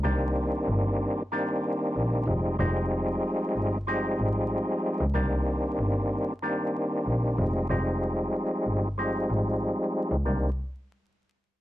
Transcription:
0.03 C2 D#3 G3 A#3 C4 D4
0.68 G1
1.32 D#3 G3 A#3 C4 D4
1.96 A#1
2.26 F1 F3 G3 G#3 C4 D#4
2.59 F1 F3 G3 G#3 C4 D#4
3.56 G1
3.87 F3 G3 G#3 C4 D#4
4.19 G#1
5.01 C#2
5.14 C2 D#3 G3 A#3 C4 D4
5.79 G1
6.42 D#3 G3 A#3 C4 D4
7.07 A#1
7.37 F1 F3 G3 G#3 C4 D#4
7.69 F1 F3 G3 G#3 C4 D#4
8.66 G1
8.98 F3 G3 G#3 C4 D#4
9.30 G#1
10.11 C#2
10.25 C2 D#3 G3 A#3 C4 D4

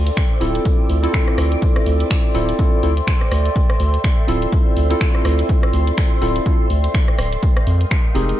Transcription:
Already playing: D2 A4 C5 D5 E5 G5 C6 D6
0.07 closed hi-hat
0.17 finger snap, kick, closed hi-hat
0.40 D1 C4 E4 F4 A4, open hi-hat
0.55 closed hi-hat
0.65 kick, closed hi-hat
0.90 D2, open hi-hat
1.03 C4 E4 F4 A4, closed hi-hat
1.14 finger snap, kick, closed hi-hat
1.28 cross-stick
1.38 D2, cross-stick, open hi-hat
1.52 closed hi-hat
1.62 kick, closed hi-hat
1.76 cross-stick
1.86 D2, open hi-hat
2.00 closed hi-hat
2.10 finger snap, kick, closed hi-hat
2.34 D1 C4 E4 F4 A4, open hi-hat
2.49 closed hi-hat
2.59 C4 E4 F4 A4, kick, closed hi-hat
2.83 D2 C4 E4 F4 A4, open hi-hat
2.97 closed hi-hat
3.07 finger snap, kick, closed hi-hat
3.21 cross-stick
3.32 D2, cross-stick, open hi-hat
3.45 closed hi-hat
3.56 C6, kick, closed hi-hat
3.70 cross-stick
3.80 D2, open hi-hat
3.94 closed hi-hat
4.04 finger snap, kick, closed hi-hat
4.28 D1 C4 E4 F4 A4, open hi-hat
4.42 closed hi-hat
4.52 kick, closed hi-hat
4.77 D2, open hi-hat
4.90 C4 E4 F4 A4, closed hi-hat
5.01 finger snap, kick, closed hi-hat
5.15 cross-stick
5.25 D2, cross-stick, open hi-hat
5.39 closed hi-hat
5.49 kick, closed hi-hat
5.63 cross-stick
5.73 D2, open hi-hat
5.87 closed hi-hat
5.98 finger snap, kick, closed hi-hat
6.21 D1 C4 E4 F4 A4, open hi-hat
6.36 closed hi-hat
6.46 C4 E4 F4 A4, kick, closed hi-hat
6.70 D2, open hi-hat
6.84 closed hi-hat
6.94 finger snap, kick, closed hi-hat
7.08 cross-stick
7.18 D1, cross-stick, open hi-hat
7.32 closed hi-hat
7.43 G#3 A#4 F5 G5 D#6, kick, closed hi-hat
7.55 D#5, cross-stick
7.67 F2, open hi-hat
7.81 closed hi-hat
7.91 finger snap, kick, closed hi-hat
8.15 F1 C4 D#4 G4 G#4, open hi-hat
8.29 closed hi-hat

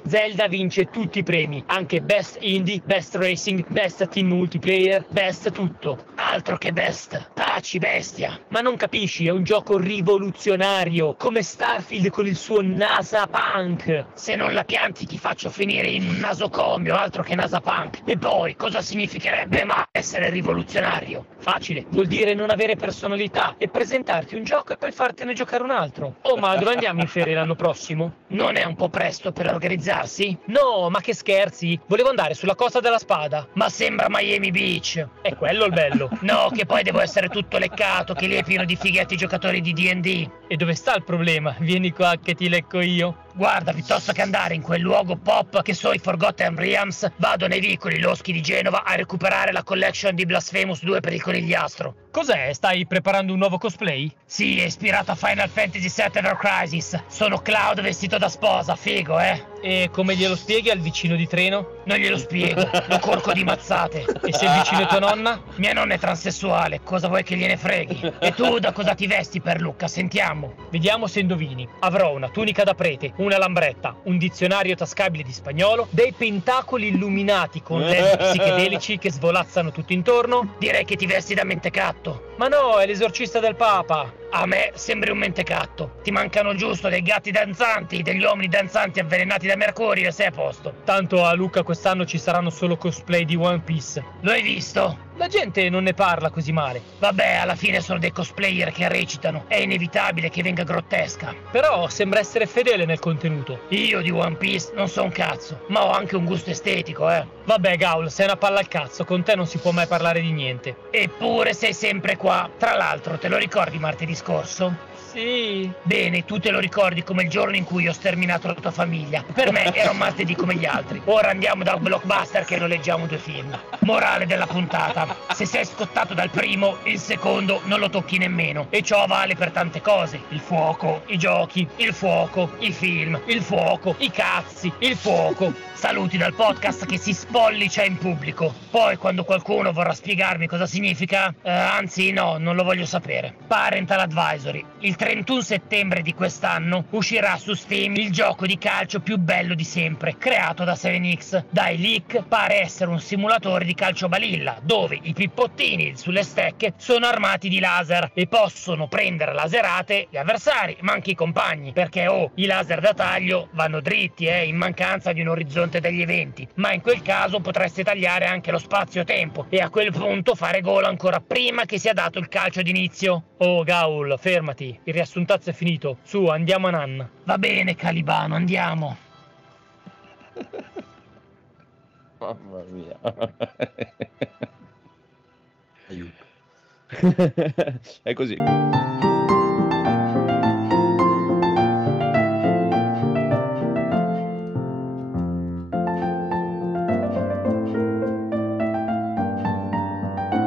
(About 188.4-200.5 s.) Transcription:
188.47 D3 A#3 G4 G5
188.73 C3 A5
189.02 E3 G3 G4 A#5
189.29 E3 G3 G4 C6
189.58 E3 G3 G4
189.71 A5
189.85 A#2 G5
190.15 E3 C4 G4
190.28 F5
190.43 A2 A5
190.71 F3 C4 F4 A#5
190.99 F3 C4 F4 C6
191.29 F3 C4 F4
191.42 A5
191.56 A#2 G5
191.86 D3 D4 G4
192.01 F5
192.14 A2 E5
192.44 F3 C4 A4 F5
192.72 A#2 G5
193.02 D3 A#3 G4
193.15 E5
193.31 C3 D5
193.61 E3 A#3 G4
193.76 E5
193.92 F3 A3 F4 F5
194.55 C3
195.14 F2
195.72 F3 A3 C4 F5
195.87 A5
196.02 F3 G5
196.31 F3 A5
196.61 F3
196.75 F5
196.88 G2 A#3 C4 E5
197.03 D5
197.16 G2 C5
197.30 D5
197.45 A2 A3 C4 C5
197.74 A2 A#4
198.02 A2 C5
198.32 A2 D5
198.60 A2 E5
198.74 G5
198.88 A2 F5
199.17 G2 A#3 D4 G5
199.45 G2 A5
199.73 G2 A#5
200.03 G2
200.17 G5
200.32 A2 C4 D4 F#5

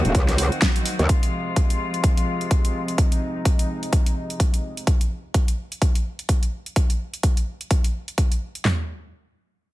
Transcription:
Already playing: D#3 F#3 C4 D#4 F#4 A#4 F5
0.05 D#1, closed hi-hat
0.15 C#2, kick, closed hi-hat
0.28 snare, closed hi-hat
0.38 open hi-hat
0.52 closed hi-hat
0.62 kick, snare, closed hi-hat
0.76 closed hi-hat
0.86 open hi-hat
0.99 D#2, closed hi-hat
1.09 C3 F3 G#3 F4, kick, closed hi-hat
1.23 closed hi-hat
1.56 kick, closed hi-hat
1.70 closed hi-hat
1.94 closed hi-hat
2.04 kick, closed hi-hat
2.17 closed hi-hat
2.41 closed hi-hat
2.51 kick, closed hi-hat
2.65 closed hi-hat
2.88 closed hi-hat
2.98 D#4, kick, closed hi-hat
3.12 closed hi-hat
3.45 kick, closed hi-hat
3.59 closed hi-hat
3.83 closed hi-hat
3.93 kick, closed hi-hat
4.06 closed hi-hat
4.30 closed hi-hat
4.40 kick, closed hi-hat
4.54 closed hi-hat
4.77 closed hi-hat
4.87 kick, closed hi-hat
5.01 closed hi-hat
5.34 kick, closed hi-hat
5.48 closed hi-hat
5.72 closed hi-hat
5.82 kick, closed hi-hat
5.95 closed hi-hat
6.19 closed hi-hat
6.29 kick, closed hi-hat
6.43 closed hi-hat
6.66 closed hi-hat
6.76 kick, closed hi-hat
6.90 closed hi-hat
7.14 closed hi-hat
7.23 kick, closed hi-hat
7.37 closed hi-hat
7.61 closed hi-hat
7.71 kick, closed hi-hat
7.84 closed hi-hat
8.08 closed hi-hat
8.18 kick, closed hi-hat
8.32 closed hi-hat
8.55 closed hi-hat
8.65 snare, clap, floor tom

